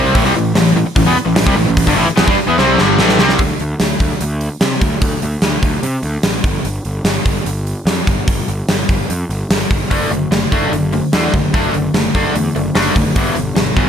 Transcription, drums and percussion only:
0.15 kick, open hi-hat
0.25 snare
0.55 snare, open hi-hat
0.96 kick, open hi-hat
1.36 snare, open hi-hat
1.47 kick
1.77 kick, open hi-hat
1.87 kick, snare
2.17 snare, open hi-hat
2.28 kick
2.58 snare
2.78 snare
2.99 snare
3.09 snare
3.19 snare
3.29 snare
3.39 kick, open hi-hat
3.60 open hi-hat
3.80 snare, open hi-hat
4.00 kick, open hi-hat
4.21 open hi-hat
4.41 open hi-hat
4.61 snare, open hi-hat
4.81 kick, open hi-hat
5.02 kick, open hi-hat
5.22 open hi-hat
5.42 snare, open hi-hat
5.63 kick, open hi-hat
5.83 open hi-hat
6.03 open hi-hat
6.23 snare, open hi-hat
6.44 kick, open hi-hat
6.65 open hi-hat
6.85 open hi-hat
7.05 snare, open hi-hat
7.26 kick, open hi-hat
7.46 open hi-hat
7.67 open hi-hat
7.87 snare, open hi-hat
8.07 kick, open hi-hat
8.28 kick, open hi-hat
8.48 open hi-hat
8.69 snare, open hi-hat
8.89 kick, open hi-hat
9.10 open hi-hat
9.30 open hi-hat
9.51 snare, open hi-hat
9.71 kick, open hi-hat
9.91 kick, open hi-hat
10.12 open hi-hat
10.32 snare, open hi-hat
10.52 kick, open hi-hat
10.73 open hi-hat
10.93 open hi-hat
11.13 snare, open hi-hat
11.34 kick, open hi-hat
11.54 kick, open hi-hat
11.74 open hi-hat
11.94 snare, open hi-hat
12.15 kick, open hi-hat
12.35 open hi-hat
12.56 open hi-hat
12.75 snare, open hi-hat
12.96 kick, open hi-hat
13.16 kick, open hi-hat
13.36 open hi-hat
13.56 snare, open hi-hat
13.77 kick, open hi-hat

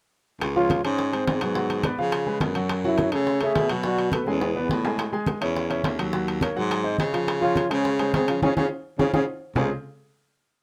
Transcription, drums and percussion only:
0.41 high bongo, high conga, high timbale
0.56 high bongo, high conga
0.70 high bongo, high conga, high timbale
0.85 high conga, high timbale
0.99 high bongo, high conga
1.13 high bongo, high conga, high timbale
1.27 high bongo, low bongo, high conga, high timbale, low timbale
1.41 high bongo, high conga, high timbale
1.55 high bongo, high conga
1.70 high bongo, high conga, high timbale
1.83 high bongo, high conga, high timbale
1.98 high bongo, high conga
2.12 high bongo, high conga, high timbale
2.27 high conga
2.40 high bongo, low bongo, high conga, high timbale, low timbale
2.55 high bongo, high conga, high timbale
2.69 high bongo, high conga, high timbale
2.84 high bongo, high conga
2.98 high bongo, high conga, high timbale
3.12 high conga, high timbale
3.27 high bongo, high conga
3.41 high bongo, high conga, high timbale
3.55 high bongo, low bongo, high conga, high timbale, low timbale
3.69 high bongo, high conga, high timbale
3.84 high bongo, high conga
3.98 high bongo, high conga, high timbale
4.12 high bongo, high conga, high timbale
4.26 high bongo, high conga
4.41 high bongo, high conga, high timbale
4.55 high conga
4.69 high bongo, low bongo, high conga
4.84 high bongo, high conga, low timbale
4.97 high bongo, high conga, high timbale
5.13 high bongo, high conga
5.26 high bongo, high conga, high timbale
5.41 high conga, high timbale
5.56 high bongo, high conga
5.70 high bongo, high conga, high timbale
5.84 high bongo, low bongo, high conga, high timbale, low timbale
5.99 high bongo, high conga, high timbale
6.13 high bongo, high conga
6.27 high bongo, high conga, high timbale
6.41 high bongo, high conga, high timbale
6.56 high bongo, high conga
6.70 high bongo, high conga, high timbale
6.84 high conga
6.98 high bongo, low bongo, high conga, high timbale
7.13 high bongo, high conga, high timbale
7.27 high bongo, high conga, high timbale
7.42 high bongo, high conga
7.56 high bongo, high conga, high timbale
7.70 high conga, high timbale
7.85 high bongo, high conga
7.99 high bongo, high conga, high timbale
8.14 high bongo, low bongo, high conga, high timbale, low timbale
8.28 high bongo, high conga, high timbale
8.42 low bongo, high conga, high timbale
8.57 low bongo, high conga, high timbale
8.99 low bongo, high conga, high timbale
9.13 low bongo, high conga, high timbale
9.55 low bongo, low conga, low timbale

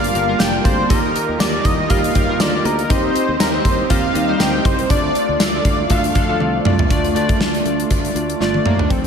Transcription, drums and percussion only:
0.04 closed hi-hat
0.15 closed hi-hat
0.40 snare, closed hi-hat, tambourine
0.65 kick, closed hi-hat
0.90 kick, closed hi-hat
1.16 closed hi-hat
1.40 snare, closed hi-hat, tambourine
1.65 kick, closed hi-hat
1.90 kick, closed hi-hat
2.04 closed hi-hat
2.15 kick, closed hi-hat
2.40 snare, closed hi-hat, tambourine
2.65 closed hi-hat
2.79 closed hi-hat
2.90 kick, closed hi-hat
3.16 closed hi-hat
3.40 snare, closed hi-hat, tambourine
3.65 kick, closed hi-hat
3.90 kick, closed hi-hat
4.15 closed hi-hat
4.40 snare, closed hi-hat, tambourine
4.65 kick, closed hi-hat
4.79 closed hi-hat
4.90 kick, closed hi-hat
5.15 closed hi-hat
5.40 snare, closed hi-hat, tambourine
5.65 kick, closed hi-hat
5.90 kick, closed hi-hat
6.04 closed hi-hat
6.15 kick, closed hi-hat
6.40 high tom
6.65 mid tom
6.79 floor tom
6.90 kick, closed hi-hat
7.04 closed hi-hat
7.16 closed hi-hat
7.29 kick, closed hi-hat
7.41 snare
7.54 closed hi-hat
7.66 closed hi-hat
7.80 closed hi-hat
7.91 kick, closed hi-hat
8.05 closed hi-hat
8.16 closed hi-hat
8.30 closed hi-hat
8.41 snare
8.54 high tom
8.66 mid tom
8.79 floor tom
8.90 kick, closed hi-hat

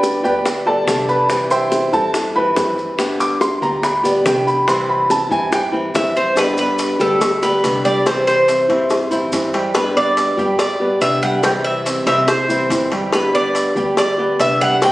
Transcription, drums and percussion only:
0.03 high bongo, maracas
0.25 maracas
0.46 high bongo, maracas
0.88 high bongo, low bongo, maracas
1.09 maracas
1.30 high bongo, maracas
1.51 maracas
1.72 high bongo, maracas
1.93 high bongo, maracas
2.14 high bongo, maracas
2.36 high bongo
2.56 high bongo, low bongo, maracas
2.78 high bongo, maracas
2.99 high bongo, maracas
3.20 maracas
3.41 high bongo, maracas
3.62 maracas
3.83 high bongo, maracas
4.05 maracas
4.26 high bongo, low bongo, maracas
4.48 maracas
4.68 high bongo, maracas
5.10 high bongo, maracas
5.31 high bongo, maracas
5.52 high bongo, maracas
5.74 high bongo
5.95 high bongo, low bongo, maracas
6.16 high bongo, maracas
6.37 cowbell, maracas
6.57 maracas
6.79 cowbell, maracas
7.00 maracas
7.21 cowbell, maracas
7.43 maracas
7.64 cowbell, maracas
7.86 maracas
8.06 cowbell, maracas
8.28 maracas
8.48 cowbell, maracas
8.69 cowbell, maracas
8.90 cowbell, maracas
9.11 maracas
9.32 cowbell, maracas
9.53 cowbell, maracas
9.75 cowbell, maracas
10.17 cowbell, maracas
10.39 maracas
10.59 cowbell, maracas
11.01 cowbell, maracas
11.22 maracas
11.43 cowbell, maracas
11.86 cowbell, maracas
12.07 cowbell, maracas
12.28 cowbell, maracas
12.50 maracas
12.70 cowbell, maracas
12.92 cowbell, maracas
13.13 cowbell, maracas
13.55 cowbell, maracas
13.76 maracas
13.97 cowbell, maracas
14.40 cowbell, maracas
14.61 maracas
14.82 cowbell, maracas

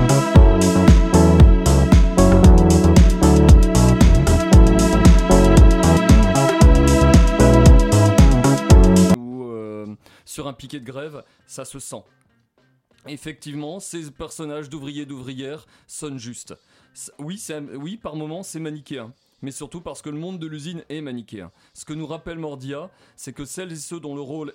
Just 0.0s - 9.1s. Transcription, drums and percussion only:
0.09 cross-stick, open hi-hat
0.36 kick
0.61 open hi-hat
0.88 kick, snare
1.14 open hi-hat
1.40 kick
1.66 open hi-hat
1.92 kick, snare
2.18 open hi-hat
2.32 cross-stick
2.44 kick, closed hi-hat
2.58 closed hi-hat
2.70 open hi-hat
2.84 closed hi-hat
2.96 kick, snare, closed hi-hat
3.10 closed hi-hat
3.23 open hi-hat
3.36 closed hi-hat
3.49 kick, closed hi-hat
3.63 closed hi-hat
3.75 open hi-hat
3.89 closed hi-hat
4.01 kick, snare, closed hi-hat
4.15 closed hi-hat
4.27 cross-stick, open hi-hat
4.40 closed hi-hat
4.53 kick, closed hi-hat
4.67 closed hi-hat
4.79 open hi-hat
4.93 closed hi-hat
5.05 kick, snare, closed hi-hat
5.19 closed hi-hat
5.31 open hi-hat
5.44 closed hi-hat
5.57 kick, closed hi-hat
5.71 closed hi-hat
5.83 open hi-hat
5.97 closed hi-hat
6.09 kick, snare, closed hi-hat
6.23 closed hi-hat
6.35 open hi-hat
6.49 cross-stick, closed hi-hat
6.61 kick, closed hi-hat
6.75 closed hi-hat
6.87 open hi-hat
7.01 closed hi-hat
7.14 kick, snare, closed hi-hat
7.27 closed hi-hat
7.40 open hi-hat
7.54 closed hi-hat
7.66 kick, closed hi-hat
7.79 closed hi-hat
7.92 open hi-hat
8.06 closed hi-hat
8.18 kick, snare, closed hi-hat
8.31 closed hi-hat
8.44 cross-stick, open hi-hat
8.58 closed hi-hat
8.70 kick, closed hi-hat
8.84 closed hi-hat
8.96 open hi-hat
9.10 closed hi-hat

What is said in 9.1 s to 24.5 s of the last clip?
ou euh, sur un piquet de grève, ça se sent. Effectivement, ces personnages d'ouvriers d'ouvrières sonnent justes. Oui, oui, par moments, c'est manichéen. Mais surtout parce que le monde de l'usine est manichéen. Ce que nous rappelle Mordia, c'est que celles et ceux dont le rôle